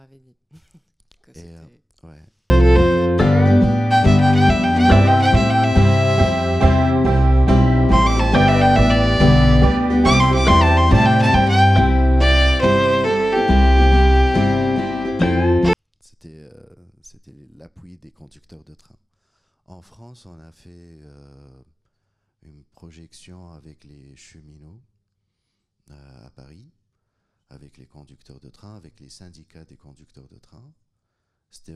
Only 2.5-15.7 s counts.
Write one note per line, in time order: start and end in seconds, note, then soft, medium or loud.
2.50 2.75 C2 medium
2.50 2.75 F3 medium
2.50 2.76 C4 medium
2.50 2.77 F4 medium
2.50 2.77 A4 medium
2.50 3.18 A4 medium
2.50 2.61 C5 medium
2.50 3.19 C5 medium
2.50 3.19 F5 medium
2.61 2.77 A4 medium
2.75 3.18 F2 medium
2.75 3.19 F3 medium
2.75 3.19 C4 medium
2.75 3.19 F4 medium
2.75 3.20 A4 medium
2.75 3.03 C5 medium
3.18 3.47 G2 medium
3.18 3.61 G2 medium
3.18 3.47 D3 medium
3.18 3.47 G3 medium
3.18 3.46 B3 medium
3.18 3.46 D4 medium
3.18 3.44 G4 medium
3.18 3.44 A4 medium
3.18 4.89 D5 medium
3.18 3.47 F5 medium
3.44 3.60 B3 medium
3.44 3.62 D4 medium
3.44 3.61 G4 medium
3.44 4.89 B4 medium
3.44 4.90 G5 medium
3.49 3.59 G3 soft
3.61 4.04 A2 medium
3.61 4.04 G3 medium
3.61 4.04 B3 medium
3.61 4.04 D4 medium
3.61 4.05 G4 medium
3.91 4.05 G5 medium
4.03 4.47 G2 medium
4.03 4.47 D3 medium
4.03 4.46 G3 medium
4.03 4.46 B3 medium
4.03 4.47 D4 loud
4.03 4.49 G4 medium
4.03 4.19 E5 medium
4.20 4.34 G5 medium
4.34 4.51 G5 medium
4.46 4.90 F2 medium
4.46 4.75 G3 medium
4.46 4.74 B3 medium
4.46 4.73 D4 medium
4.46 4.72 G4 medium
4.46 4.65 E5 medium
4.63 4.77 G5 medium
4.73 4.87 G3 soft
4.73 4.89 B3 soft
4.73 4.89 D4 soft
4.73 4.89 G4 soft
4.78 4.93 G5 medium
4.87 5.32 G2 medium
4.87 5.32 C3 medium
4.87 5.31 G3 medium
4.87 5.32 C4 medium
4.87 5.33 E4 medium
4.87 5.34 G4 medium
4.87 5.24 G4 medium
4.87 5.10 B4 medium
4.87 5.24 C5 medium
4.87 5.16 D5 medium
4.92 5.09 E5 medium
4.92 5.24 E5 loud
4.92 8.31 G5 medium
5.07 8.30 C5 medium
5.07 5.20 G5 medium
5.16 8.30 E5 medium
5.21 5.34 G5 loud
5.32 5.75 A2 loud
5.32 5.75 G3 medium
5.32 5.75 C4 medium
5.32 5.75 E4 medium
5.32 5.66 G4 medium
5.32 5.77 G4 medium
5.32 5.67 C5 medium
5.32 5.67 E5 medium
5.32 5.51 E5 medium
5.50 5.65 G5 medium
5.64 6.88 E5 medium
5.75 6.18 G2 medium
5.75 6.19 C3 medium
5.75 6.17 G3 medium
5.75 6.18 C4 medium
5.75 6.18 E4 medium
5.75 6.09 G4 medium
5.75 6.20 G4 medium
5.75 6.09 C5 medium
5.75 6.10 E5 medium
6.17 6.61 F2 medium
6.17 6.61 G3 medium
6.17 6.61 C4 medium
6.17 6.61 E4 medium
6.17 6.52 G4 medium
6.17 6.62 G4 medium
6.17 6.52 C5 medium
6.17 6.53 E5 medium
6.60 7.04 E2 medium
6.60 7.04 C3 medium
6.60 7.05 G3 medium
6.60 7.05 C4 loud
6.60 7.05 E4 loud
6.60 6.94 G4 loud
6.60 7.07 G4 medium
6.60 6.95 C5 loud
6.60 6.95 E5 loud
7.04 7.46 C2 medium
7.04 7.48 G3 medium
7.04 7.47 C4 medium
7.04 7.47 E4 medium
7.04 7.38 G4 medium
7.04 7.49 G4 medium
7.04 7.38 C5 medium
7.04 7.39 E5 medium
7.47 7.89 B1 medium
7.47 7.88 G3 medium
7.47 7.88 C4 medium
7.47 7.90 E4 medium
7.47 7.80 G4 medium
7.47 7.91 G4 loud
7.47 7.81 C5 medium
7.47 7.81 E5 medium
7.89 8.32 A1 medium
7.89 8.18 G3 medium
7.89 8.18 C4 medium
7.89 8.18 E4 medium
7.89 8.24 G4 medium
7.89 8.16 G4 medium
7.89 8.24 C5 medium
7.89 8.25 E5 medium
7.89 8.08 C6 medium
8.07 8.21 D6 medium
8.17 8.33 C4 soft
8.17 8.33 E4 soft
8.17 8.33 G4 medium
8.17 8.37 A5 medium
8.32 8.75 G1 medium
8.32 8.76 G2 medium
8.32 8.76 D3 medium
8.32 8.75 G3 medium
8.32 8.75 B3 medium
8.32 8.76 D4 medium
8.32 8.67 G4 loud
8.32 8.78 G4 medium
8.32 8.67 B4 medium
8.32 8.55 C5 medium
8.32 8.67 D5 loud
8.32 8.61 E5 medium
8.32 8.50 G5 medium
8.36 10.05 G5 medium
8.48 8.63 E5 medium
8.55 10.04 B4 medium
8.61 10.05 D5 medium
8.61 8.77 G5 medium
8.75 9.18 A1 loud
8.75 9.20 G3 medium
8.75 9.19 B3 medium
8.75 9.20 D4 medium
8.75 9.10 G4 medium
8.75 9.21 G4 medium
8.75 9.10 B4 medium
8.75 9.10 D5 medium
8.75 8.92 E5 medium
8.90 9.74 D5 medium
9.19 9.61 B1 medium
9.19 9.62 G2 medium
9.19 9.63 D3 medium
9.19 9.61 G3 medium
9.19 9.62 B3 medium
9.19 9.62 D4 loud
9.19 9.53 G4 medium
9.19 9.64 G4 medium
9.19 9.53 B4 medium
9.19 9.53 E5 medium
9.61 10.04 D2 medium
9.61 9.90 G3 medium
9.61 9.91 B3 medium
9.61 9.90 D4 medium
9.61 9.95 G4 medium
9.61 9.89 G4 medium
9.61 9.96 B4 medium
9.61 9.96 D5 loud
9.90 10.04 G3 soft
9.90 10.06 B3 soft
9.90 10.05 D4 medium
9.90 10.05 G4 medium
10.04 10.47 C2 medium
10.04 10.33 C3 medium
10.04 10.33 G3 medium
10.04 10.33 C4 medium
10.04 10.32 E4 medium
10.04 10.38 G4 loud
10.04 10.30 G4 loud
10.04 10.38 C5 medium
10.04 10.39 E5 loud
10.04 10.21 D6 loud
10.20 10.33 C6 medium
10.31 10.47 C4 soft
10.31 10.47 E4 soft
10.31 10.47 G4 medium
10.31 10.49 D6 medium
10.47 10.90 E2 medium
10.47 10.88 G3 medium
10.47 10.89 C4 medium
10.47 10.89 E4 medium
10.47 10.81 G4 medium
10.47 10.90 G4 medium
10.47 10.67 B4 medium
10.47 10.82 C5 medium
10.47 10.82 D5 medium
10.47 11.75 E5 medium
10.47 11.76 G5 medium
10.47 10.64 C6 loud
10.62 10.79 A5 medium
10.67 11.75 C5 medium
10.77 10.91 C6 medium
10.89 11.33 A2 medium
10.89 11.33 C3 medium
10.89 11.31 G3 medium
10.89 11.33 C4 loud
10.89 11.34 E4 medium
10.89 11.24 G4 medium
10.89 11.34 G4 medium
10.89 11.25 C5 medium
10.89 11.25 D5 medium
10.89 11.07 A5 loud
11.06 11.19 G5 loud
11.22 11.35 A5 medium
11.33 11.76 G2 loud
11.33 11.75 G3 medium
11.33 11.76 C4 medium
11.33 11.76 E4 medium
11.33 11.67 G4 medium
11.33 11.77 G4 medium
11.33 11.68 C5 medium
11.33 11.47 G5 medium
11.33 11.68 G5 medium
11.48 11.76 G5 loud
11.76 12.49 C2 medium
11.76 12.20 C3 medium
11.76 12.18 G3 medium
11.76 12.20 C4 medium
11.76 12.20 E4 medium
11.76 12.21 G4 medium
11.76 15.17 C5 medium
11.76 15.18 E5 medium
11.76 15.19 G5 medium
12.19 12.62 G3 medium
12.19 12.63 C4 soft
12.19 12.63 E4 medium
12.19 12.63 G4 medium
12.19 12.60 D5 loud
12.61 13.35 G1 medium
12.61 13.06 C3 medium
12.61 13.04 G3 medium
12.61 13.06 C4 medium
12.61 13.06 E4 medium
12.61 13.07 G4 medium
12.61 13.06 C5 loud
13.04 13.34 G3 medium
13.04 13.34 C4 medium
13.04 13.34 E4 medium
13.04 13.32 G4 medium
13.04 13.34 A4 medium
13.33 13.48 E4 soft
13.33 15.06 G4 medium
13.33 13.49 G4 soft
13.37 13.47 C4 soft
13.48 14.21 C2 medium
13.48 13.77 C3 medium
13.48 13.77 G3 medium
13.48 13.77 C4 medium
13.48 13.76 E4 medium
13.48 13.75 G4 medium
13.76 13.91 C4 soft
13.76 13.92 E4 soft
13.76 13.92 G4 medium
13.92 14.34 G3 medium
13.92 14.35 C4 medium
13.92 14.34 E4 medium
13.92 14.35 G4 medium
14.34 15.08 G1 medium
14.34 14.78 C3 medium
14.34 14.75 G3 medium
14.34 14.76 C4 medium
14.34 14.77 E4 medium
14.34 14.78 G4 medium
14.76 15.05 G3 medium
14.76 15.06 C4 medium
14.76 15.05 E4 medium
14.76 15.04 G4 medium
15.05 15.18 C4 soft
15.05 15.20 E4 soft
15.05 15.20 G4 medium
15.19 15.57 F2 medium
15.19 15.61 F3 medium
15.19 15.63 C4 medium
15.19 15.43 E4 medium
15.19 15.64 F4 medium
15.19 15.64 A4 medium
15.19 15.73 C5 medium
15.23 15.48 G5 medium
15.43 15.73 F4 medium
15.48 15.73 A5 medium
15.63 15.73 D2 medium
15.63 15.73 F3 medium
15.63 15.73 C4 medium
15.63 15.73 F4 medium
15.63 15.73 A4 medium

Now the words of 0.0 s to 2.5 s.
avez dit. que euh, ouais,